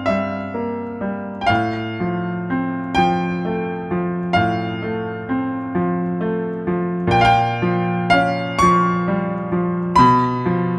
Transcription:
grand piano
Already playing: G2 G3 C4 F5 G5
0.06 G3 E5
0.54 A#3
1.01 G3
1.41 G5
1.46 A2 F5
2.00 F3
2.50 C4
2.95 F3 G5
3.45 A3
3.91 F3
4.33 A2 F5
4.82 A3
5.29 C4
5.75 F3
6.21 A3
6.67 F3
7.07 A#2 G5
7.21 F5 G5
7.62 F3
8.10 C#4 F5
8.59 F3 C#6
9.08 G3
9.52 F3
9.96 B2 B5
10.46 F3

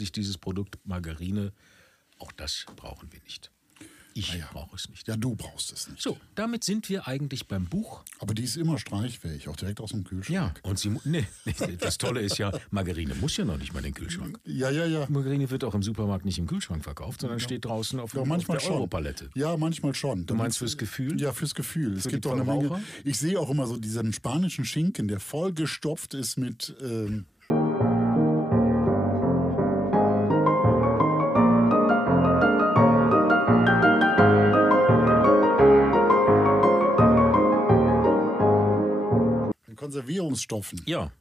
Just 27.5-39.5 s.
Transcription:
upright piano
Already playing: D#3 A#3 D#4 G4 D#5 G5
27.80 A#1 A#2
28.16 D#3 A#3 D#4
28.51 D#1 D#2
28.87 G1 G2
29.22 F1 F2
29.58 G1 G2
29.93 G#1 G#2 G#4 D#5 G#5
30.30 D#3 C4 D#4 A#4 A#5
30.46 C5 C6
30.64 D#1 D#2
30.83 C#5 C#6
31.00 D#3 C4 D#4 C5 C6
31.20 C#5 C#6
31.35 A#1 A#2 D5 A#5 D6
31.71 G#3 A#3 D4 D#5 D#6
31.89 F5 F6
32.07 F1 F2
32.25 D#5 D#6
32.41 G#3 A#3 D4 F5 F6
32.59 D#5 D#6
32.76 D#1 D#2 C#5 A#5 C#6
33.11 G3 A#3 D#4 D#5 D#6
33.30 F5 F6
33.47 A#1 A#2
33.67 G5 G6
33.82 G3 A#3 D#4 F5 F6
34.01 G5 G6
34.18 G#1 G#2 F5 F6
34.53 G#3 C4 D#4 D#5 D#6
34.71 C5 C6
34.88 D#1 D#2
35.07 D#5 D#6
35.24 G#3 C4 D#4 C#5 C#6
35.43 A#4 A#5
35.58 C#2 C#3 G#4 F5 G#5
35.93 G#3 C#4 F4 A#4 A#5
36.10 C5 C6
36.27 G#1 G#2
36.46 C#5 C#6
36.63 G#3 C#4 F4 C5 C6
36.81 C#5 C#6
36.98 D#1 D#2 D#5 D#6
37.17 C#5 C#6
37.34 G#3 C4 D#4 C5 C6
37.52 G#4 G#5
37.69 D#1 D#2 G4 G5
37.88 G#4 G#5
38.04 G3 C#4 D#4 A#4 A#5
38.40 G#1 G#2 G#4 D#5 G#5
38.76 G#3 C4 D#4
39.11 D#1 D#2
39.47 G#3 C4 D#4

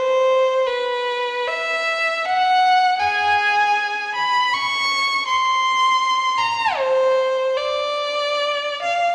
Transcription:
violin
Already playing: C5
0.66 B4
1.48 E5
2.26 F#5
2.99 G#4 G#5
4.15 B5
4.53 C#6
5.27 C6
6.38 A#5
6.77 C5
7.56 D5
8.82 F5

